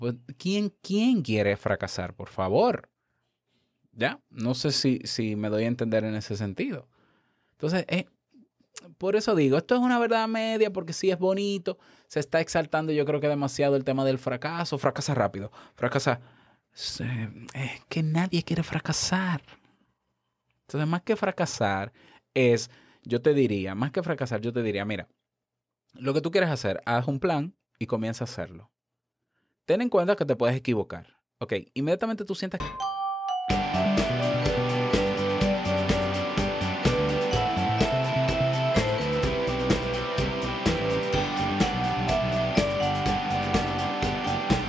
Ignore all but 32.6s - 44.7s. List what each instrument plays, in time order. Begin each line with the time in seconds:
Already playing: vibraphone C6
32.80 vibraphone G5 D6
33.29 vibraphone F#5
33.50 fingered electric bass G2, overdriven electric guitar G2 D3 G3 B3 D4 G4, kick, closed hi-hat
33.73 fingered electric bass F#2, overdriven electric guitar B3 D4 G4, vibraphone E5, closed hi-hat
33.78 overdriven electric guitar G3
33.85 fingered electric bass G3
33.97 overdriven electric guitar G3 B3 D4, kick, snare, closed hi-hat
34.02 overdriven electric guitar G4
34.09 fingered electric bass B2
34.19 overdriven electric guitar B3 D4 G4, vibraphone D5, closed hi-hat
34.24 overdriven electric guitar G2 D3 G3
34.33 fingered electric bass B2
34.42 vibraphone B4, kick, closed hi-hat
34.46 overdriven electric guitar G3 B3 D4 G4
34.57 fingered electric bass B2
34.69 overdriven electric guitar D4 G4, closed hi-hat
34.74 overdriven electric guitar G3 B3
34.90 fingered electric bass G2, overdriven electric guitar G2, vibraphone B4, kick, snare, closed hi-hat
34.95 overdriven electric guitar D3 G3 B3 D4 G4
35.05 closed hi-hat
35.17 fingered electric bass G2, overdriven electric guitar G3 B3 D4 G4, closed hi-hat
35.30 closed hi-hat
35.38 overdriven electric guitar G2 D3 G3, fingered electric bass G3, vibraphone D5, kick, closed hi-hat
35.43 overdriven electric guitar B3 D4 G4
35.64 fingered electric bass F#2, overdriven electric guitar D4 G4, vibraphone D5, closed hi-hat
35.69 overdriven electric guitar G3 B3
35.77 closed hi-hat
35.89 overdriven electric guitar G3 B3 D4 G4, kick, snare, closed hi-hat
36.02 closed hi-hat
36.13 overdriven electric guitar G2 D3 G3 B3 D4 G4, closed hi-hat
36.37 fingered electric bass G2, overdriven electric guitar G3 B3 D4 G4, kick, closed hi-hat
36.61 fingered electric bass F#2, overdriven electric guitar B3 D4 G4, closed hi-hat
36.65 overdriven electric guitar G3
36.83 overdriven electric guitar G2 D3 G3 B3 D4, fingered electric bass B2, vibraphone B4, kick, snare, closed hi-hat
36.88 overdriven electric guitar G4
36.97 fingered electric bass D2
37.09 overdriven electric guitar B3 D4 G4, closed hi-hat
37.13 overdriven electric guitar G3
37.21 closed hi-hat
37.31 overdriven electric guitar A2 E3 C4, fingered electric bass A2, vibraphone F#5, kick, closed hi-hat
37.36 overdriven electric guitar E4 A4
37.56 fingered electric bass F#2, overdriven electric guitar E4 A4, closed hi-hat
37.62 overdriven electric guitar C4
37.69 fingered electric bass A2
37.78 overdriven electric guitar E3, vibraphone E5, kick, snare, closed hi-hat
37.83 overdriven electric guitar C4 E4 A4
37.92 fingered electric bass C3
38.04 overdriven electric guitar E3 C4 E4 A4, closed hi-hat
38.09 overdriven electric guitar A2
38.16 fingered electric bass C3
38.28 overdriven electric guitar E3 C4, vibraphone E5, kick, closed hi-hat
38.32 overdriven electric guitar E4 A4
38.40 fingered electric bass C3
38.53 overdriven electric guitar C4 E4 A4, closed hi-hat
38.75 fingered electric bass A2, overdriven electric guitar A2, vibraphone C5, kick, snare, closed hi-hat
38.79 overdriven electric guitar E3 C4 E4 A4
38.88 closed hi-hat
38.98 fingered electric bass D2, overdriven electric guitar A4, vibraphone B4, closed hi-hat
39.04 overdriven electric guitar C4 E4
39.12 closed hi-hat
39.22 fingered electric bass C2, overdriven electric guitar C3 G3 C4, kick, closed hi-hat
39.27 overdriven electric guitar E4 G4
39.47 fingered electric bass B1, overdriven electric guitar C4 E4 G4, closed hi-hat
39.59 closed hi-hat
39.70 overdriven electric guitar G3 C4 E4, kick, snare, closed hi-hat
39.74 overdriven electric guitar G4
39.82 closed hi-hat
39.93 overdriven electric guitar C3 G3 C4 E4 G4, closed hi-hat
40.18 fingered electric bass C2, overdriven electric guitar G3 C4, kick, closed hi-hat
40.22 overdriven electric guitar E4 G4
40.42 fingered electric bass B1, overdriven electric guitar E4 G4, closed hi-hat
40.47 overdriven electric guitar C4
40.65 fingered electric bass E2, overdriven electric guitar C3 G3 C4 E4, vibraphone B4, kick, snare, closed hi-hat
40.71 overdriven electric guitar G4
40.79 fingered electric bass A1
40.90 overdriven electric guitar E4 G4, closed hi-hat
40.94 overdriven electric guitar C4
41.02 closed hi-hat
41.12 fingered electric bass G1, overdriven electric guitar G2 D3 G3 B3, vibraphone G5, kick, crash
41.17 overdriven electric guitar D4 G4
41.36 fingered electric bass F#1, overdriven electric guitar D4 G4, closed hi-hat
41.41 overdriven electric guitar G3 B3
41.50 fingered electric bass G2
41.60 overdriven electric guitar G3 B3 D4, vibraphone F#5, kick, snare, closed hi-hat
41.64 overdriven electric guitar G4
41.73 fingered electric bass B1
41.84 overdriven electric guitar B3 D4 G4, closed hi-hat
41.88 overdriven electric guitar G2 D3 G3
41.97 fingered electric bass B1
42.08 overdriven electric guitar G3 B3 D4, vibraphone E5, kick, closed hi-hat
42.12 overdriven electric guitar G4
42.22 fingered electric bass B1
42.32 overdriven electric guitar D4 G4, closed hi-hat
42.36 overdriven electric guitar G3 B3
42.55 fingered electric bass G1, overdriven electric guitar G2 D3 G3 B3, vibraphone D5, kick, snare, closed hi-hat
42.60 overdriven electric guitar D4 G4
42.70 closed hi-hat
42.80 fingered electric bass G1, overdriven electric guitar G3 B3 D4 G4, vibraphone F#5, closed hi-hat
42.95 closed hi-hat
43.05 overdriven electric guitar G2 D3 G3 B3 D4 G4, fingered electric bass G2, kick, closed hi-hat
43.30 fingered electric bass F#1, overdriven electric guitar B3 D4 G4, closed hi-hat
43.35 overdriven electric guitar G3
43.42 closed hi-hat
43.54 overdriven electric guitar G3 B3 D4, kick, snare, closed hi-hat
43.58 overdriven electric guitar G4
43.67 closed hi-hat
43.78 overdriven electric guitar G2 D3 G3 B3 D4 G4, closed hi-hat
44.02 fingered electric bass G1, overdriven electric guitar G3 B3 D4 G4, kick, closed hi-hat
44.24 fingered electric bass F#1, overdriven electric guitar G3 B3 D4 G4, vibraphone G5, closed hi-hat
44.48 fingered electric bass B1, overdriven electric guitar G2 D3 G3 B3 D4, kick, snare, closed hi-hat
44.52 overdriven electric guitar G4
44.63 fingered electric bass G1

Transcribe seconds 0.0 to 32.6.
Pues, ¿quién, quién quiere fracasar? Por favor. ¿Ya? No sé si, si me doy a entender en ese sentido. Entonces, eh, por eso digo, esto es una verdad media porque sí es bonito, se está exaltando yo creo que demasiado el tema del fracaso, fracasa rápido, fracasa, se- es que nadie quiere fracasar. Entonces, más que fracasar es, yo te diría, más que fracasar, yo te diría, mira, lo que tú quieres hacer, haz un plan y comienza a hacerlo. Ten en cuenta que te puedes equivocar. Ok, inmediatamente tú sientas